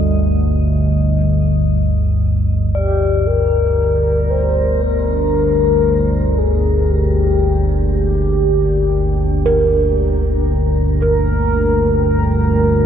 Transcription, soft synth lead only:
2.74 G4
3.27 A#4
4.30 C5
4.82 A#4
6.38 G#4
6.91 G4
7.92 G4
11.02 A#4
12.04 A#4

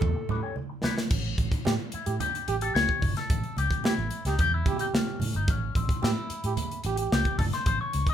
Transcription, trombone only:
1.65 G4
2.06 G4
2.48 G4
2.62 G4
3.84 G4
4.26 G4
4.67 G4
4.79 G4
6.02 G4
6.45 G4
6.86 G4
6.99 G4

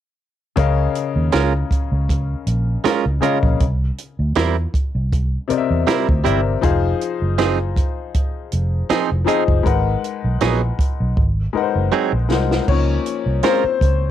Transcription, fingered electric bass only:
0.58 C#2
1.16 D#2
1.34 C#2
1.92 C#2
2.47 A#1
2.85 muted fingered electric bass stroke
3.06 C#2
3.43 A#1
3.61 C2
4.19 D2
4.36 E2
4.95 C2
5.50 muted fingered electric bass stroke
5.70 E2
6.09 D2
6.26 G1
6.64 F1
7.22 F#1
8.53 F1
8.91 muted fingered electric bass stroke
9.12 F1
9.48 F#1
9.66 G#1
10.24 B1
10.42 A#1
11.00 B1
11.17 G#1
11.55 muted fingered electric bass stroke
11.75 F#1
12.13 A#1
12.30 C2
12.68 C#2
13.26 C2
13.64 muted fingered electric bass stroke
13.81 C#2

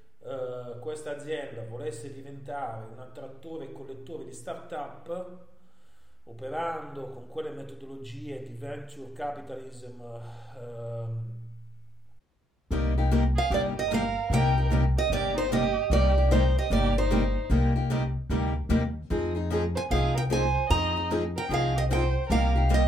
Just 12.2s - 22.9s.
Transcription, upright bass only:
12.71 C2
13.50 G1
14.30 C2
15.10 G1
15.90 C2
16.70 G1
17.50 C2
18.29 D2
18.69 D#2
19.10 F2
19.91 C2
20.70 F2
21.49 C2
22.30 C2

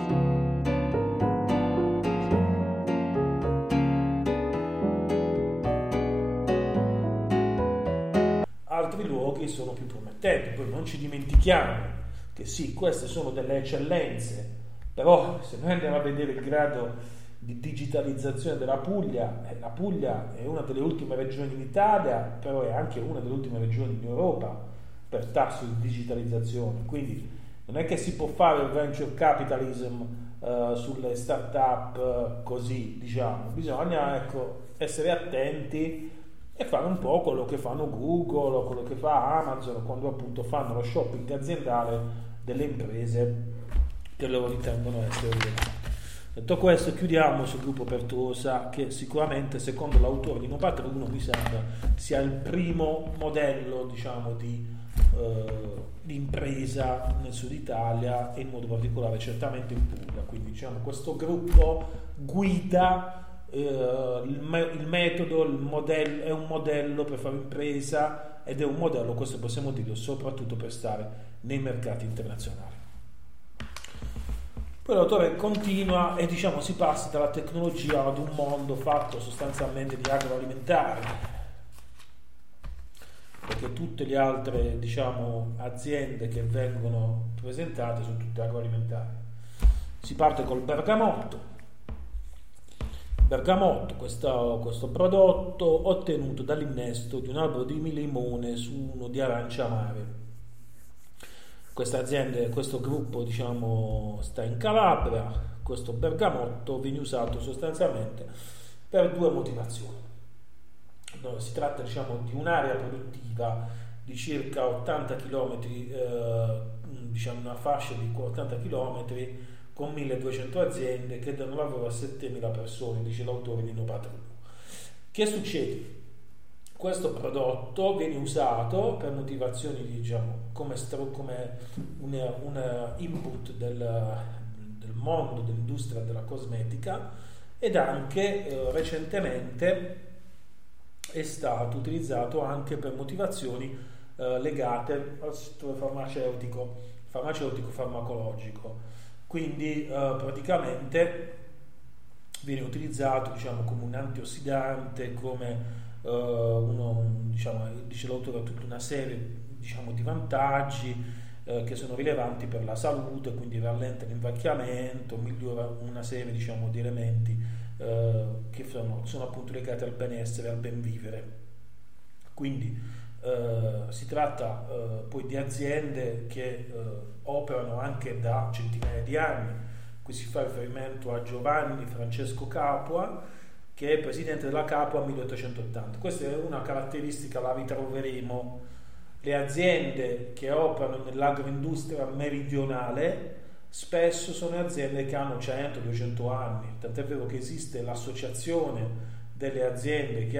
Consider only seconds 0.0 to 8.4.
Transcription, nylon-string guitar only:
Already playing: F3 B3
0.09 C#3
0.65 F3 B3 D4
1.20 G#2
1.48 F3 B3 D4
2.03 F3 A#3 C#4
2.32 F#2
2.87 F3 A#3 C#4
3.43 C#3
3.70 F3 A#3 C#4
4.26 B3 D4 G#4
4.53 E3
5.09 B3 D4 G#4
5.64 B2
5.92 B3 D4 G#4
6.47 G#3 C#4 F#4
6.75 A2
7.30 G#3 C#4 F#4
7.86 E3
8.14 G#3 C#4 F#4

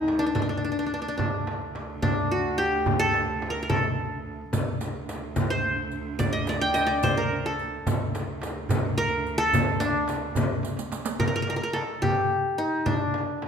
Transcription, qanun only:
Already playing: C4 D#4
0.19 D4
0.26 D4
0.35 D4
0.42 D4
0.49 D4
0.57 D4
0.65 D4
0.72 D4
0.79 D4
0.86 D4
0.94 D4
1.02 D4
1.08 D4
1.17 D4
2.02 D4
2.31 F#4
2.58 G4
2.99 A4
3.50 A#4
3.63 A#4
3.69 A4
5.50 C5
6.19 D5
6.33 D#5
6.49 D5
6.61 G5
6.74 D#5
6.87 D5
7.03 C5
7.17 A#4
7.46 A4
8.98 A#4
9.38 A4
9.80 D4
11.20 A#4
11.28 A#4
11.36 A#4
11.42 A#4
11.50 A#4
11.56 A#4
11.63 A#4
11.73 A4
12.02 G4
12.58 D#4
12.86 D4

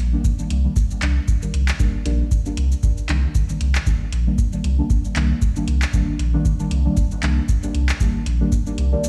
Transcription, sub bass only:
0.00 A#1
0.50 C2
1.02 C2
1.54 C2
2.06 A#1
2.57 C2
3.09 C2
3.61 C2
4.12 A#1
4.64 C2
5.16 C2
5.68 C2
6.19 A#1
6.71 C2
7.23 C2
7.75 C2
8.26 A#1
8.78 C2

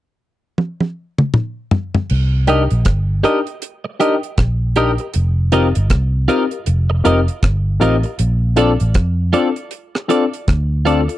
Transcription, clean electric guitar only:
2.48 G4 A#4 D#5
3.24 G4 A#4 D#5
3.85 muted clean electric guitar stroke
4.00 G4 A#4 D#5
4.76 G4 A#4 D#5
5.00 muted clean electric guitar stroke
5.53 F4 A#4 D#5
6.28 F4 A#4 D#5
6.90 muted clean electric guitar stroke
7.05 F4 A#4 D#5
7.81 F4 A#4 D#5
8.04 muted clean electric guitar stroke
8.57 F4 A4 D5
9.33 F4 A4 D5
9.95 muted clean electric guitar stroke
10.09 F4 A4 D5
10.85 F4 A4 D5
11.08 muted clean electric guitar stroke

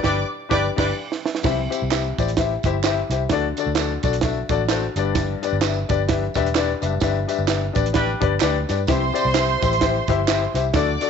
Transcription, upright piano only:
0.03 D4 G4 B4 D5
0.49 D4 G4 B4 D5
0.76 D4 G4 B4 D5
1.43 C3 E4 G4 C5 E5
1.69 E4 G4 C5 E5
1.90 E4 G4 C5 E5
2.18 E4 G4 C5 D5
2.38 E4 G4 C5 E5
2.65 E4 G4 C5 E5
2.85 E4 G4 C5 E5
3.10 E4 G4 C5 E5
3.30 D3 D4 F#4 A4 D5
3.58 D4 F#4 A4 D5
3.76 D4 F#4 A4 D5
4.03 D4 F#4 A4 D5
4.23 D4 F#4 A4 E5
4.49 D4 F#4 A4 D5
4.69 D4 F#4 A4 C5
4.97 G2 D4 G4 B4 D5
5.43 D4 G4 B4 D5
5.61 D4 G4 B4 E5
5.89 D4 G4 B4 D5
6.08 D4 G4 B4 E5
6.35 D4 G4 B4 E5
6.56 D4 G4 B4 D5
6.81 G2 D4 G4 B4 E5
7.02 D4 G4 B4 E5
7.28 D4 G4 B4 E5
7.47 D4 G4 B4 E5
7.73 D4 G4 B4 D5
7.93 D4 G4 B4 D5
8.20 D4 G4 B4 D5
8.41 D4 G4 B4 D5
8.69 D4 G4 B4 D5
8.88 C3 E4 G4 C5 E5
9.13 E4 G4 C5 D5
9.33 E4 G4 C5 E5
9.61 E4 G4 C5 E5
9.80 E4 G4 C5 E5
10.09 E4 G4 C5 E5
10.27 E4 G4 C5 E5
10.54 E4 G4 C5 E5
10.74 D3 D4 F#4 A4 D5
11.01 D4 F#4 A4 D5

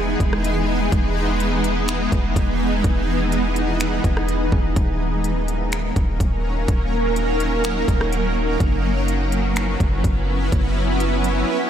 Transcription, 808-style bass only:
Already playing: E1
0.20 E1
0.92 E1
2.12 E1
2.36 E1
2.84 E1
4.04 E1
4.52 E1
4.76 D#1
5.96 D#1
6.20 D#1
6.68 D#1
7.88 D#1
8.60 F#1
9.80 F#1
10.04 F#1
10.52 F#1

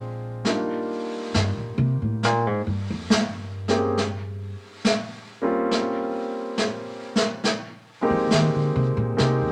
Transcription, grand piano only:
Already playing: G#3 C4 D4 F4
0.45 G3 A#3 D4 D#4 F4
3.68 A#3 C4 C#4 G4 G#4
5.42 G3 A#3 C4 C#4 F4
8.01 G#3 A#3 C4 D#4 G4
9.17 G#3 A#3 C4 D#4 G4

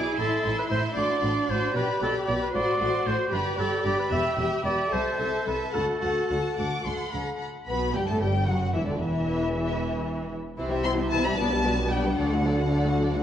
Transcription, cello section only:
0.18 A2
0.45 A2
0.70 A2
0.96 A2
1.23 A2
1.49 A2
1.75 B2
2.02 B2
2.27 B2
2.54 A2
2.80 A2
3.06 A2
3.33 G2
3.58 G2
3.84 G2
4.10 E2
4.37 E2
4.64 E2
4.92 C2
5.20 C2
5.47 C2
5.75 D2
6.03 D2
6.30 D2
6.58 D2
6.86 D2
7.13 D2
7.68 B2
7.94 G2
8.08 A2
8.21 G2
8.47 F#2
8.74 E2
8.87 D2
9.01 E2
10.57 C3
11.37 B2
12.18 D3

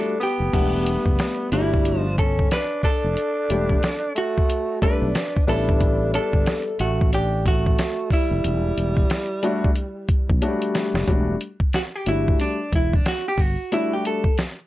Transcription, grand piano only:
Already playing: G3 A3 D4 F#4
0.53 G3 A3 D4 F#5
1.52 G3 A3 D4 F4
1.60 F#4
3.50 G3 A3 D4 G4
4.82 G3 A3 D4 A4
5.48 G3 B3 C#4 E4
5.55 D4
9.43 G3 A3 D4 F#4
10.41 F#3 A3 D4 F#4
10.48 G3
11.07 G3 A3 D4 F#4
12.06 G3 A3 D4 F#4
13.72 G3 A3 D4 F#4

